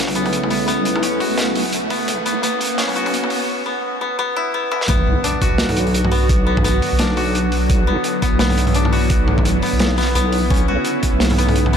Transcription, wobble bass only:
0.00 1.20 B1 medium
1.30 2.07 B1 medium
2.08 2.35 B1 loud
2.71 3.48 B1 medium
4.89 5.15 B1 medium
5.52 6.81 B1 medium
6.92 7.69 B1 medium
7.70 7.96 B1 loud
8.33 9.62 B1 medium
9.73 10.15 B1 medium
10.15 10.50 B1 loud
10.50 10.77 B1 loud
11.13 11.77 B1 medium

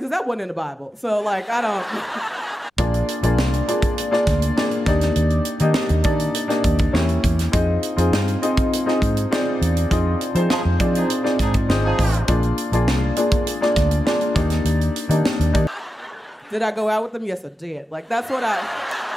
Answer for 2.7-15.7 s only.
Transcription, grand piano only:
2.78 3.07 A#3 medium
2.78 3.07 D4 medium
2.78 3.07 F4 medium
2.78 3.07 G#4 medium
2.78 3.07 D5 medium
3.23 3.51 A#3 medium
3.23 3.52 D4 medium
3.23 3.52 F4 medium
3.23 3.52 G#4 medium
3.23 3.52 D5 medium
3.67 3.96 A#3 medium
3.67 3.96 D4 medium
3.67 3.96 F4 medium
3.67 3.97 G#4 medium
3.67 3.97 D5 medium
4.11 4.40 A#3 medium
4.11 4.40 D4 medium
4.11 4.41 F4 medium
4.11 4.40 G#4 medium
4.11 4.41 D5 medium
4.56 4.85 A#3 medium
4.56 4.85 D4 medium
4.56 4.86 F4 medium
4.56 4.87 G#4 medium
4.56 4.86 D5 medium
4.87 5.46 A#3 medium
4.87 5.46 D4 medium
4.87 5.46 D#4 medium
4.87 5.46 G4 medium
4.87 5.46 D5 loud
5.60 5.89 A#3 medium
5.60 5.89 D4 medium
5.60 5.89 D#4 medium
5.60 5.89 G4 medium
5.60 5.90 D#5 medium
6.04 6.33 A#3 medium
6.04 6.33 D4 medium
6.04 6.33 D#4 medium
6.04 6.33 G4 medium
6.04 6.33 D5 medium
6.48 6.77 A#3 medium
6.48 6.77 D4 medium
6.48 6.78 D#4 medium
6.48 6.78 G4 medium
6.48 6.78 D5 medium
6.92 7.31 A#3 medium
6.92 7.32 C#4 medium
6.92 7.32 E4 medium
6.92 7.32 G4 medium
6.92 7.32 C#5 medium
7.52 7.81 C4 medium
7.52 7.81 D#4 medium
7.52 7.81 F4 medium
7.52 7.82 G#4 medium
7.52 7.82 D#5 medium
7.96 8.26 C4 medium
7.96 8.26 D#4 medium
7.96 8.26 F4 medium
7.96 8.26 G#4 medium
7.96 8.27 D#5 medium
8.42 8.71 C4 medium
8.42 8.71 D#4 medium
8.42 8.71 F4 medium
8.42 8.71 G#4 medium
8.42 8.71 D#5 medium
8.86 9.15 C4 medium
8.86 9.15 D#4 medium
8.86 9.15 F4 medium
8.86 9.15 G#4 medium
8.86 9.16 D#5 medium
9.31 9.70 C4 medium
9.31 9.70 D#4 medium
9.31 9.70 F4 medium
9.31 9.70 G#4 medium
9.31 9.70 D5 medium
9.90 10.19 C4 medium
9.90 10.19 D#4 medium
9.90 10.20 F4 medium
9.90 10.20 G#4 medium
9.90 10.20 D#5 medium
10.35 10.64 C4 medium
10.35 10.64 D#4 medium
10.35 10.64 F4 medium
10.35 10.64 G#4 medium
10.35 10.64 C5 medium
10.79 11.08 C4 medium
10.79 11.08 D#4 medium
10.79 11.09 F4 medium
10.79 11.09 G#4 medium
10.79 11.09 D5 medium
11.23 11.53 C4 medium
11.23 11.53 D#4 medium
11.23 11.53 F4 medium
11.23 11.53 G#4 medium
11.23 11.53 D5 medium
11.69 12.07 C4 medium
11.69 12.07 D#4 medium
11.69 12.07 F4 medium
11.69 12.08 G#4 medium
11.69 12.08 D#5 medium
12.28 12.57 A#3 medium
12.28 12.57 D4 medium
12.28 12.57 F4 medium
12.28 12.57 G#4 medium
12.28 12.57 D5 medium
12.72 13.01 A#3 medium
12.72 13.01 D4 medium
12.72 13.02 F4 medium
12.72 13.02 G#4 medium
12.72 13.02 D5 medium
13.16 13.46 A#3 medium
13.16 13.46 D4 medium
13.16 13.46 F4 medium
13.16 13.46 G#4 medium
13.16 13.46 D5 medium
13.61 13.90 A#3 medium
13.61 13.91 D4 medium
13.61 13.91 F4 medium
13.61 13.91 G#4 medium
13.61 13.91 D5 medium
14.05 14.33 A#3 medium
14.05 14.34 D4 medium
14.05 14.36 F4 medium
14.05 14.36 G#4 medium
14.05 14.34 D5 medium
14.34 14.95 A#3 medium
14.34 14.95 D4 medium
14.34 14.95 D#4 medium
14.34 14.95 G4 medium
14.34 14.95 D5 medium
15.09 15.38 A#3 medium
15.09 15.39 D4 medium
15.09 15.39 D#4 medium
15.09 15.39 G4 medium
15.09 15.39 D5 medium
15.53 15.67 A#3 medium
15.53 15.67 D4 medium
15.53 15.67 D#4 medium
15.53 15.67 G4 medium
15.53 15.67 D5 medium

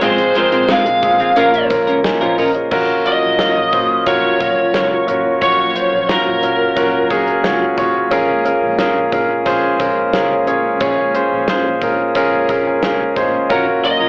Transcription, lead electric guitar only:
0.04 0.36 C5 medium
0.38 0.68 C5 medium
0.72 1.68 F5 medium
3.07 4.03 D#5 loud
4.07 5.41 C#5 medium
5.42 6.11 C#5 medium
6.09 7.40 A#4 medium
13.85 14.09 D#5 medium

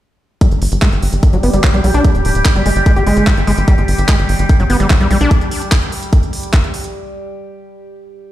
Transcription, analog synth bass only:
0.52 0.59 G1 medium
0.62 0.69 G1 loud
0.72 0.79 G1 loud
0.92 0.99 G1 medium
1.02 1.10 G1 loud
1.13 1.20 G1 medium
1.33 1.40 G1 medium
1.43 1.50 G1 loud
1.53 1.61 G1 medium
1.74 1.81 B1 medium
1.84 1.91 B1 loud
1.94 2.01 B1 medium
2.15 2.22 D1 medium
2.25 2.32 D1 loud
2.35 2.42 D1 loud
2.56 2.63 G1 medium
2.66 2.73 G1 medium
2.76 2.83 G1 medium
2.96 3.03 G1 medium
3.07 3.14 G1 loud
3.17 3.24 G1 medium
3.37 3.44 G1 medium
3.47 3.54 G1 loud
3.58 3.65 G1 medium
3.78 3.85 G1 medium
3.88 3.95 G1 loud
3.98 4.06 G1 loud
4.19 4.26 G1 medium
4.29 4.36 G1 medium
4.39 4.46 G1 medium
4.60 4.67 G1 medium
4.70 4.77 G1 loud
4.80 4.87 G1 medium
5.00 5.08 B1 medium
5.11 5.18 B1 loud
5.21 5.28 B1 loud

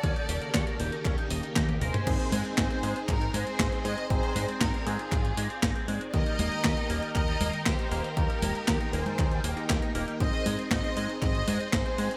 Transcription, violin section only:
0.00 1.52 A4 medium
0.00 1.52 D5 loud
1.81 2.54 G#4 medium
1.81 2.54 C5 loud
2.58 3.05 G#4 medium
2.58 3.05 C5 loud
3.09 3.34 D#4 medium
3.09 3.34 A#4 loud
3.34 3.85 G#4 medium
3.34 3.84 C5 loud
3.85 4.09 C5 medium
3.85 4.10 D#5 loud
4.10 4.58 G#4 medium
4.10 4.57 C5 loud
4.61 4.87 D#4 medium
4.61 4.87 A#4 loud
4.86 5.89 F4 medium
4.86 5.88 G#4 loud
6.14 7.12 A#4 loud
6.14 7.11 D#5 loud
7.15 7.63 A#4 medium
7.15 7.62 D#5 loud
7.66 8.16 G4 medium
7.66 8.17 C5 loud
8.17 8.94 G4 medium
8.17 8.93 A#4 loud
8.93 9.70 G#4 medium
8.93 9.70 C5 loud
10.20 10.68 C5 loud
10.20 10.68 D#5 loud
10.71 11.19 C5 medium
10.71 11.19 D#5 loud
11.22 11.70 C5 medium
11.22 11.70 D#5 loud
11.73 12.17 G#4 medium
11.73 12.17 C5 loud

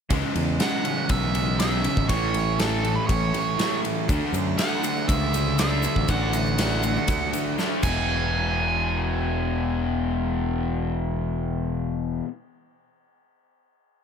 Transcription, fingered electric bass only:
0.10 0.21 C#2 medium
0.36 0.57 E2 medium
1.10 1.87 B1 loud
1.97 2.08 G#1 medium
2.09 2.97 A1 medium
3.09 3.31 A1 loud
4.09 4.20 D2 medium
4.33 4.55 F#2 medium
5.09 5.86 C#2 loud
5.96 6.07 A1 medium
6.09 6.97 A1 medium
7.08 7.30 D2 loud
7.83 12.21 E1 medium

